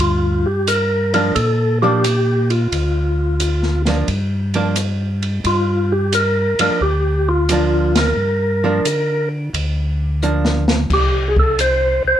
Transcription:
Already playing: tonewheel organ D2
0.00 tonewheel organ G2 F4, kick, ride
0.46 tonewheel organ G4
0.67 tonewheel organ A#4, hi-hat pedal, ride
1.14 hollow-body jazz guitar F3 A#3 D4, tonewheel organ A#4, ride
1.35 tonewheel organ A#2 A4, kick, ride
1.82 hollow-body jazz guitar F3 A#3 D4, tonewheel organ G4
2.04 cross-stick, hi-hat pedal, ride
2.50 tonewheel organ F4, ride
2.72 tonewheel organ D2, kick, ride
3.40 hi-hat pedal, ride
3.63 snare
3.85 hollow-body jazz guitar F3 A#3 D4, snare, ride
4.08 tonewheel organ G2, kick, ride
4.54 hollow-body jazz guitar F3 A#3 D4, ride
4.76 cross-stick, hi-hat pedal, ride
5.22 ride
5.44 tonewheel organ G2 F4, kick, ride
5.92 tonewheel organ G4
6.12 tonewheel organ A#4, hi-hat pedal, ride
6.59 tonewheel organ G2 A#4, hollow-body jazz guitar F3 A#3 D4, ride
6.81 tonewheel organ D2 G4, kick
7.29 tonewheel organ F4
7.49 hollow-body jazz guitar F3 A#3 D4, cross-stick, hi-hat pedal, ride
7.95 tonewheel organ A#4, snare, ride
8.16 tonewheel organ G2
8.64 hollow-body jazz guitar F3 A#3 D4
8.85 tonewheel organ D3, hi-hat pedal, ride
9.54 tonewheel organ D2, kick, ride
10.22 hollow-body jazz guitar F3 A#3 D4, hi-hat pedal
10.45 snare
10.68 snare
10.90 tonewheel organ C2 G4, kick, crash
11.28 tonewheel organ G#4
11.36 tonewheel organ A4, kick
11.59 tonewheel organ C5, hi-hat pedal, ride
12.04 tonewheel organ C2 C5

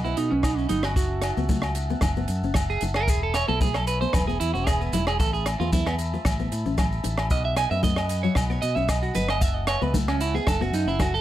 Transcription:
Already playing: fingered electric bass B1, tonewheel organ D#5 F#5 B5
0.04 nylon-string guitar B3, clean electric guitar E4, maracas
0.17 fingered electric bass B2, clean electric guitar D#4, closed hi-hat, muted conga, maracas
0.31 fingered electric bass B1, clean electric guitar C#4, nylon-string guitar C#4
0.43 clean electric guitar D#4, kick, cross-stick, low agogo, maracas
0.57 clean electric guitar C#4, maracas
0.69 fingered electric bass G1, clean electric guitar D#4, nylon-string guitar D#4, closed hi-hat, muted conga, high conga, maracas
0.83 clean electric guitar F#4, cross-stick, low agogo, maracas
0.95 fingered electric bass F#1, clean electric guitar F#4, tonewheel organ E5 F#5 A5, kick, muted conga, maracas
1.22 cross-stick, closed hi-hat, low agogo, maracas
1.37 fingered electric bass C#2, nylon-string guitar B3, maracas
1.49 nylon-string guitar A3, kick, high conga, maracas
1.62 cross-stick, low agogo, maracas
1.75 closed hi-hat, maracas
1.90 nylon-string guitar B3, maracas
2.01 fingered electric bass F#1, kick, cross-stick, muted conga, high conga, low agogo, maracas
2.16 nylon-string guitar B3, maracas
2.28 fingered electric bass F#2, closed hi-hat, muted conga, maracas
2.43 fingered electric bass F#1, nylon-string guitar C#4, maracas
2.54 muted clean electric guitar stroke, kick, cross-stick, high conga, low agogo, maracas
2.70 clean electric guitar G#4, maracas
2.81 fingered electric bass F#1, nylon-string guitar D#4, closed hi-hat, muted conga, maracas
2.94 clean electric guitar A#4, cross-stick, low agogo, maracas
3.07 fingered electric bass E1, clean electric guitar G#4, tonewheel organ G#5 B5, kick, muted conga, maracas
3.23 clean electric guitar A4
3.34 clean electric guitar C#5, cross-stick, closed hi-hat, low agogo, maracas
3.48 fingered electric bass B1, nylon-string guitar B3, clean electric guitar A4, maracas
3.61 nylon-string guitar A3, clean electric guitar G#4, kick, high conga, maracas
3.74 clean electric guitar A4, cross-stick, low agogo, maracas
3.87 clean electric guitar B4, closed hi-hat, maracas
4.01 nylon-string guitar B3, clean electric guitar C5, maracas
4.13 fingered electric bass E1, clean electric guitar B4, kick, cross-stick, muted conga, high conga, low agogo, maracas
4.27 nylon-string guitar B3, clean electric guitar G#4, maracas
4.40 fingered electric bass E2, clean electric guitar E4, closed hi-hat, maracas
4.54 fingered electric bass E1, nylon-string guitar C#4, clean electric guitar F#4, maracas
4.67 clean electric guitar G#4, kick, cross-stick, low agogo, maracas
4.81 clean electric guitar B3, maracas
4.93 fingered electric bass E1, nylon-string guitar D#4, clean electric guitar E4, closed hi-hat, muted conga, high conga, maracas
5.07 clean electric guitar G#4, cross-stick, low agogo, maracas
5.20 fingered electric bass A1, clean electric guitar A4, tonewheel organ E5, kick, muted conga, maracas
5.33 clean electric guitar G#4, maracas
5.46 cross-stick, closed hi-hat, low agogo, maracas
5.60 fingered electric bass E2, nylon-string guitar B3, clean electric guitar F4, maracas
5.73 nylon-string guitar B3, clean electric guitar E4, kick, high conga, maracas
5.87 clean electric guitar B3, cross-stick, low agogo, maracas
5.99 closed hi-hat, maracas
6.14 muted nylon-string guitar stroke, maracas
6.25 fingered electric bass A1, kick, cross-stick, muted conga, high conga, low agogo, maracas
6.39 nylon-string guitar B3, maracas
6.52 fingered electric bass A2, closed hi-hat, maracas
6.66 fingered electric bass A1, nylon-string guitar C#4, maracas
6.78 kick, cross-stick, high conga, low agogo, maracas
6.92 maracas
7.03 fingered electric bass A1, nylon-string guitar D#4, closed hi-hat, muted conga, maracas
7.18 cross-stick, low agogo
7.30 fingered electric bass B1, tonewheel organ D#5 F#5, clean electric guitar D#5, kick, muted conga, maracas
7.45 clean electric guitar E5
7.56 clean electric guitar G#5, cross-stick, closed hi-hat, low agogo, maracas
7.71 fingered electric bass F#2, nylon-string guitar B3, clean electric guitar E5, maracas
7.83 nylon-string guitar A3, clean electric guitar D#5, kick, high conga, maracas
7.96 cross-stick, low agogo, maracas
8.09 closed hi-hat, maracas
8.23 nylon-string guitar F#3, clean electric guitar C#5, maracas
8.35 fingered electric bass B1, muted clean electric guitar stroke, kick, cross-stick, muted conga, high conga, low agogo, maracas
8.50 nylon-string guitar B3, clean electric guitar C#5, maracas
8.62 fingered electric bass B2, clean electric guitar D#5, closed hi-hat, muted conga, maracas
8.76 fingered electric bass B1, nylon-string guitar C#4, clean electric guitar E5, maracas
8.89 clean electric guitar D#5, kick, cross-stick, low agogo, maracas
9.03 clean electric guitar F#4, maracas
9.15 fingered electric bass G1, clean electric guitar B4, muted nylon-string guitar stroke, closed hi-hat, muted conga, high conga, maracas
9.29 clean electric guitar D#5, cross-stick, low agogo, maracas
9.41 fingered electric bass F#1, tonewheel organ E5 A5, clean electric guitar E5, kick, muted conga, maracas
9.55 clean electric guitar D#5
9.67 clean electric guitar C#5, cross-stick, closed hi-hat, low agogo, maracas
9.81 fingered electric bass C#2, nylon-string guitar B3, clean electric guitar B4, maracas
9.94 nylon-string guitar A3, kick, high conga, maracas
10.08 clean electric guitar C#4, cross-stick, low agogo, maracas
10.21 clean electric guitar E4, closed hi-hat, maracas
10.34 nylon-string guitar B3, clean electric guitar G#4, maracas
10.47 fingered electric bass F#1, clean electric guitar A4, kick, cross-stick, muted conga, high conga, low agogo, maracas
10.61 nylon-string guitar B3, clean electric guitar F#4, maracas
10.72 fingered electric bass F#2, clean electric guitar D#4, closed hi-hat, muted conga, maracas
10.86 fingered electric bass F#1, nylon-string guitar C#4, clean electric guitar E4, maracas
10.99 clean electric guitar F#4, kick, cross-stick, high conga, low agogo, maracas
11.14 clean electric guitar A4, maracas

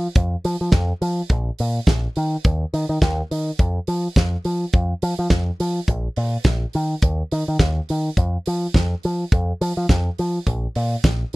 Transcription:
0.15 picked electric bass F2, kick, closed hi-hat
0.45 picked electric bass F3, open hi-hat
0.61 picked electric bass F3
0.72 picked electric bass F2, kick, snare, closed hi-hat
1.02 picked electric bass F3, open hi-hat
1.30 picked electric bass A#1, kick, closed hi-hat
1.59 picked electric bass A#2, open hi-hat
1.87 picked electric bass A#1, kick, snare, closed hi-hat
2.16 picked electric bass D#3, open hi-hat
2.44 picked electric bass D#2, kick, closed hi-hat
2.74 picked electric bass D#3, open hi-hat
2.89 picked electric bass D#3
3.02 picked electric bass D#2, kick, snare, closed hi-hat
3.31 picked electric bass D#3, open hi-hat
3.59 picked electric bass F2, kick, closed hi-hat
3.87 picked electric bass F3, open hi-hat
4.16 picked electric bass F2, kick, snare, closed hi-hat
4.45 picked electric bass F3, open hi-hat
4.73 picked electric bass F2, kick, closed hi-hat
5.02 picked electric bass F3, open hi-hat
5.19 picked electric bass F3
5.30 picked electric bass F2, kick, snare, closed hi-hat
5.60 picked electric bass F3, open hi-hat
5.88 picked electric bass A#1, kick, closed hi-hat
6.16 picked electric bass A#2, open hi-hat
6.44 picked electric bass A#1, kick, snare, closed hi-hat
6.73 picked electric bass D#3, open hi-hat
7.02 picked electric bass D#2, kick, closed hi-hat
7.32 picked electric bass D#3, open hi-hat
7.48 picked electric bass D#3
7.59 picked electric bass D#2, kick, snare, closed hi-hat
7.89 picked electric bass D#3, open hi-hat
8.17 picked electric bass F2, kick, closed hi-hat
8.46 picked electric bass F3, open hi-hat
8.74 picked electric bass F2, kick, snare, closed hi-hat
9.03 picked electric bass F3, open hi-hat
9.32 picked electric bass F2, kick, closed hi-hat
9.61 picked electric bass F3, open hi-hat
9.77 picked electric bass F3
9.89 picked electric bass F2, kick, snare, closed hi-hat
10.18 picked electric bass F3, open hi-hat
10.47 picked electric bass A#1, kick, closed hi-hat
10.75 picked electric bass A#2, open hi-hat
11.04 picked electric bass A#1, kick, snare, closed hi-hat

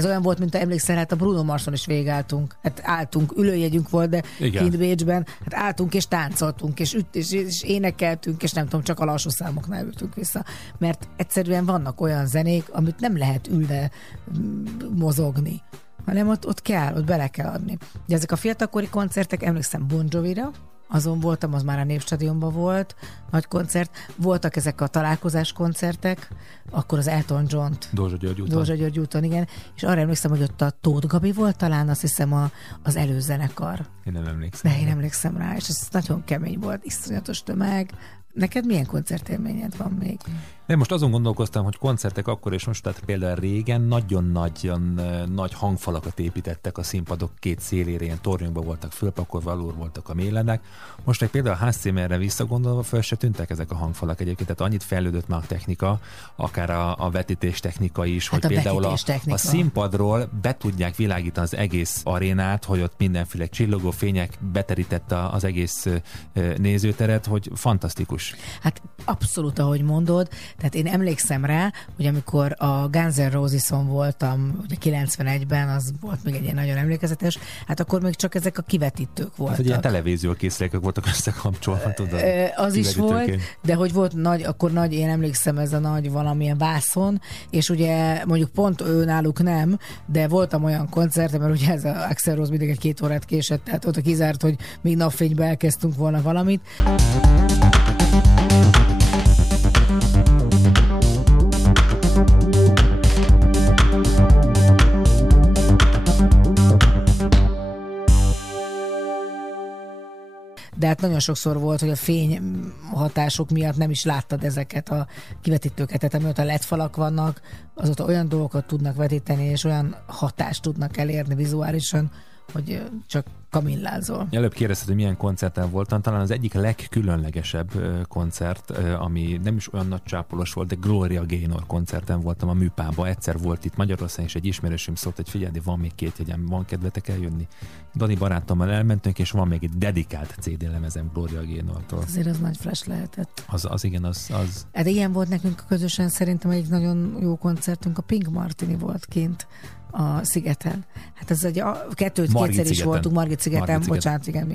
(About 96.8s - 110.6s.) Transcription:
Already playing: analog synth pad G3 D4 G5
96.86 acid bass G3, tambourine, cowbell
96.99 sub bass G1, acid bass A#2, kick, open hi-hat, ride, tambourine
97.12 acid bass C3, closed hi-hat, tambourine
97.24 acid bass D3, kick, closed hi-hat, tambourine, cowbell
97.37 acid bass G3, kick, tambourine
97.49 sub bass G1, acid bass G3, closed hi-hat, open hi-hat, ride, tambourine
97.56 closed hi-hat
97.62 acid bass G2, closed hi-hat, tambourine, cowbell
97.74 acid bass G2, kick, snare, clap, closed hi-hat, tambourine
97.87 acid bass A2, clap, tambourine
98.00 sub bass G1, acid bass F3, snare, closed hi-hat, open hi-hat, ride, tambourine, cowbell
98.12 acid bass G3, closed hi-hat, tambourine
98.25 acid bass G2, kick, closed hi-hat, open hi-hat, tambourine
98.38 acid bass G3, snare, closed hi-hat, tambourine, cowbell
98.50 sub bass G2, acid bass G3, snare, closed hi-hat, open hi-hat, ride, tambourine
98.63 acid bass G2, closed hi-hat, open hi-hat, tambourine
98.75 acid bass A#2, kick, snare, clap, closed hi-hat, tambourine, cowbell
98.88 acid bass G2, tambourine
99.00 sub bass G1, acid bass G2, kick, snare, closed hi-hat, open hi-hat, ride, tambourine
99.07 snare, closed hi-hat
99.13 acid bass G3, snare, closed hi-hat, tambourine, cowbell
99.19 snare, closed hi-hat
99.26 acid bass G2, analog synth pad G3 D4 D5, ambient pad G4, kick, closed hi-hat, crash
99.38 acid bass F2, kick, closed hi-hat
99.51 sub bass G1, acid bass G3, closed hi-hat, open hi-hat
99.64 acid bass G2, closed hi-hat
99.76 acid bass A#2, kick, snare, clap, closed hi-hat
99.84 ambient pad D5
99.89 acid bass G3, closed hi-hat
100.01 sub bass G1, acid bass A#2, closed hi-hat, open hi-hat
100.14 acid bass G2, closed hi-hat
100.26 acid bass D3, kick, closed hi-hat
100.39 acid bass A#2, closed hi-hat
100.52 sub bass G2, acid bass G3, closed hi-hat, open hi-hat
100.64 acid bass G2, snare, closed hi-hat
100.69 ambient pad G5
100.77 acid bass A#2, kick, snare, clap, closed hi-hat
100.90 acid bass G3
101.02 sub bass G1, acid bass A#2, kick, open hi-hat
101.15 acid bass C3, closed hi-hat
101.27 acid bass D3, kick, closed hi-hat
101.40 acid bass G3, kick, closed hi-hat
101.52 sub bass G1, acid bass G3, closed hi-hat, open hi-hat
101.65 acid bass G2, closed hi-hat
101.77 acid bass G2, kick, snare, clap, closed hi-hat
101.90 acid bass A2, clap, closed hi-hat
102.03 sub bass G1, acid bass F3, closed hi-hat, open hi-hat
102.16 acid bass G3, closed hi-hat
102.28 acid bass G2, kick, closed hi-hat
102.41 acid bass G3, closed hi-hat
102.53 sub bass G2, acid bass G3, closed hi-hat, open hi-hat
102.66 acid bass G2, closed hi-hat
102.78 acid bass A#2, kick, snare, clap, closed hi-hat
102.91 acid bass G2
103.04 sub bass G1, acid bass G2, kick, snare, closed hi-hat, open hi-hat
103.10 snare, closed hi-hat
103.16 acid bass G3, snare, closed hi-hat
103.23 snare, closed hi-hat
103.29 acid bass G2, kick, closed hi-hat
103.42 acid bass F2, kick, closed hi-hat
103.54 sub bass G1, acid bass G3, open hi-hat
103.67 acid bass G2, closed hi-hat
103.79 acid bass A#2, kick, clap, closed hi-hat
103.92 acid bass G3, closed hi-hat
104.05 sub bass G1, acid bass A#2, open hi-hat
104.17 acid bass G2, closed hi-hat
104.30 acid bass D3, kick, closed hi-hat
104.43 acid bass A#2, closed hi-hat
104.55 sub bass G2, acid bass G3, open hi-hat
104.68 acid bass G2, closed hi-hat
104.80 acid bass A#2, kick, clap, closed hi-hat
104.93 acid bass G3
105.05 sub bass G1, acid bass A#2, kick, open hi-hat
105.18 acid bass C3, closed hi-hat
105.31 acid bass D3, kick, closed hi-hat
105.43 acid bass G3, kick, closed hi-hat
105.56 sub bass G1, acid bass G3, open hi-hat
105.69 acid bass G2, closed hi-hat
105.81 acid bass G2, kick, clap, closed hi-hat
105.94 acid bass A2, clap, closed hi-hat
106.06 sub bass G1, acid bass F3, open hi-hat
106.19 acid bass G3, closed hi-hat
106.31 acid bass G2, kick, closed hi-hat
106.44 acid bass G3, closed hi-hat
106.57 sub bass G2, acid bass G3, open hi-hat
106.70 acid bass G2, closed hi-hat
106.82 acid bass A#2, kick, clap, closed hi-hat
106.95 acid bass G2
107.07 sub bass G1, acid bass G2, kick, open hi-hat
107.20 acid bass G3, closed hi-hat
107.32 sub bass G1, acid bass G2, ambient pad G4, kick, snare
107.40 ambient pad D5
107.48 ambient pad G5
108.08 sub bass G1, acid bass G2, kick, crash

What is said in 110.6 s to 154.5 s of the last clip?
de hát nagyon sokszor volt, hogy a fény hatások miatt nem is láttad ezeket a kivetítőket, tehát amióta LED falak vannak, azóta olyan dolgokat tudnak vetíteni, és olyan hatást tudnak elérni vizuálisan, hogy csak kamillázol. Előbb kérdezted, hogy milyen koncerten voltam. Talán az egyik legkülönlegesebb koncert, ami nem is olyan nagy csápolos volt, de Gloria Gaynor koncerten voltam a műpába. Egyszer volt itt Magyarországon, és egy ismerősöm szólt, hogy figyelj, van még két jegyem, van kedvetek eljönni. Dani barátommal elmentünk, és van még egy dedikált CD lemezem Gloria Gaynortól. Azért az nagy flash lehetett. Az, az igen, az, az Hát ilyen volt nekünk közösen szerintem egyik nagyon jó koncertünk, a Pink Martini volt kint a szigeten. Hát ez egy, a kettőt Margit kétszer is voltunk, Margit szigeten, Margit bocsánat, igen, mi